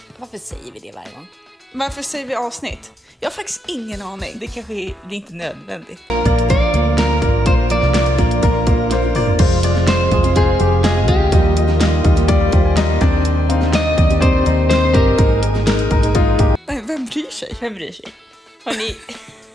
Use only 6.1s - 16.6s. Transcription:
Already playing: A#1 A#2 D3 F3 A#3 D4 F4 A#4 D5 F5
6.24 A#1 F3 A#3 D4 F4 D5, kick, closed hi-hat
6.39 closed hi-hat
6.48 A#2 F3 A#3 D4 F4 A#4 D5, kick, closed hi-hat
6.73 D2 F3 A#3 D4 F4 D5, closed hi-hat
6.98 A#3 F4 A#4, snare, closed hi-hat
7.09 A#3 D4 F4
7.21 G#1 A#3 F4 D5, kick, closed hi-hat
7.45 A#1 A#2 F3 A#3 D4 F4 C5, kick, closed hi-hat
7.69 F3 A#3 D4 F4 A#4 D5, closed hi-hat
7.82 C2, snare
7.94 A#3 F4 D5, snare, closed hi-hat
8.06 closed hi-hat
8.18 A#1 F3 A#3 D4 F4 D5, kick, closed hi-hat
8.31 closed hi-hat
8.42 A#1 A#2 F3 A#3 D4 F4 A#4, kick, closed hi-hat
8.66 F3 A#3 D4 F4 F5, kick, closed hi-hat
8.91 A#3 F4 C5, snare, closed hi-hat
9.02 A#3 D4 F4
9.15 G1 A#3 F4 D5, mid tom, open hi-hat
9.27 floor tom
9.38 F1 C3 F3 G#3 C4 F4 C5, kick, closed hi-hat, crash
9.63 G#3 F4 D5, closed hi-hat
9.75 F2 C3 F3 G#3 C4 F4, snare
9.87 G#3 F4 C5, snare, closed hi-hat
10.11 F1 G#3 F4 G#4, kick, closed hi-hat
10.23 F2 C3 F3 G#3 C4 F4, closed hi-hat
10.36 G#3 F4 G#4 C5, kick, closed hi-hat
10.59 F1 F3 G#3 C4 F4 G4, closed hi-hat
10.84 G#3 F4 G#4 D#5, snare, closed hi-hat
10.95 F3 G#3 C4 F4
11.08 D2 G#3 F4 G4 G#4, kick, closed hi-hat
11.31 D#2 D#3 F3 G3 A#3 D#4 F4 G4 D#5, kick, closed hi-hat
11.57 G3 F4 D#5, closed hi-hat
11.67 D#3 F3 A#3 D#4 G4, snare
11.80 G3 F4 D#5, snare, closed hi-hat
12.04 D#2 G3 F4 D#5 F5, kick, closed hi-hat
12.16 D#3 F3 A#3 D#4 G4, closed hi-hat
12.28 G3 F4 D5 G5, kick, closed hi-hat
12.52 D#2 F3 G3 A#3 D#4 F4 G4 C5, kick, closed hi-hat
12.65 G#5
12.77 G3 F4 D#5 A#5, snare, closed hi-hat
12.88 A#3 D#4 G4
13.01 D#2 C3 D#3 C4 D4 G4 D5, kick, closed hi-hat
13.25 closed hi-hat
13.49 C4 D#4 F5, closed hi-hat
13.61 D#3 C4 D4 G4, snare
13.73 C4 D#4 D5 D#5, snare, closed hi-hat
13.98 D#2 C4 D#4 D5, kick, closed hi-hat
14.09 D#3 C4 D4 G4, closed hi-hat
14.20 C4 D#4 C5 D5, kick, closed hi-hat
14.45 D#2 D#3 C4 D4 D#4 G4 D#5, closed hi-hat
14.69 C4 D#4 C5, snare, closed hi-hat
14.81 C4 D4 G4
14.93 G1 C4 D#4 G4 A#4, kick, closed hi-hat
15.18 G#1 G#2 A#2 G#3 A#3 D#4 G#4 A#4, kick, closed hi-hat
15.42 G#3 D#4 A#4, closed hi-hat
15.54 G#3 A#3 D#4 G#4, snare
15.67 G#3 D#4 A#4, snare, closed hi-hat
15.79 closed hi-hat
15.91 G#1 G#3 D#4 A#4, kick, closed hi-hat
16.02 G#3 A#3 D#4 G#4, closed hi-hat
16.15 G#3 D#4 F4, kick, closed hi-hat
16.38 G#1 G#3 A#3 D#4 G4 G#4 A#5, kick, closed hi-hat
16.52 G5

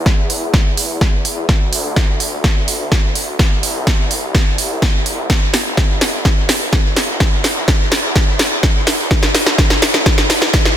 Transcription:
Already playing: E2
0.06 kick, snare
0.30 open hi-hat
0.54 kick, snare
0.77 open hi-hat
1.01 kick, snare
1.25 open hi-hat
1.49 D2, kick, snare
1.73 open hi-hat
1.96 kick, snare
2.20 open hi-hat
2.44 kick, snare
2.68 open hi-hat
2.92 kick, snare
3.15 open hi-hat
3.39 C2, kick, snare
3.63 open hi-hat
3.87 kick, snare
4.11 open hi-hat
4.35 kick, snare
4.58 open hi-hat
4.82 kick, snare
5.06 open hi-hat
5.30 G1, kick, snare
5.54 snare, open hi-hat
5.77 kick, snare
6.01 snare, open hi-hat
6.25 kick, snare
6.49 snare, open hi-hat
6.73 kick, snare
6.96 snare, open hi-hat
7.20 E2, kick, snare
7.44 snare, open hi-hat
7.68 kick, snare
7.92 snare, open hi-hat
8.16 kick, snare
8.39 snare, open hi-hat
8.63 kick, snare
8.87 snare, open hi-hat
9.11 D2, kick, snare
9.23 snare
9.35 snare, open hi-hat
9.46 snare
9.58 kick, snare
9.70 snare
9.82 snare, open hi-hat
9.94 snare
10.06 kick, snare
10.18 snare
10.30 snare, open hi-hat
10.42 snare
10.54 kick, snare
10.65 snare

